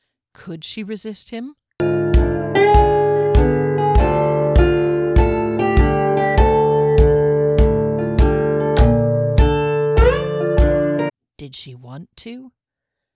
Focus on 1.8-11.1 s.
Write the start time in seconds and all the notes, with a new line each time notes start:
Already playing: G#2 D3 F4
2.14 D3, kick
2.42 E4
2.55 G#4
2.74 D3 F4, kick
3.35 D3 B3, kick
3.78 G#4
3.95 D2 D3 G3, kick
3.99 F4 A4
4.56 D3 F4, kick
5.16 A2 A4, kick
5.59 G4
5.77 D3 G3, kick
6.17 G4
6.38 D2 A4, kick
6.98 D3 G3, kick
7.58 A2, kick
7.98 F4
8.19 D3 G3, kick
8.60 A4
8.79 A#2, kick
9.38 D3 A4, kick
9.97 F3 D5, kick
10.40 F4
10.58 D3 D4, kick
10.99 A#4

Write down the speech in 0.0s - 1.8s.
Could she resist him?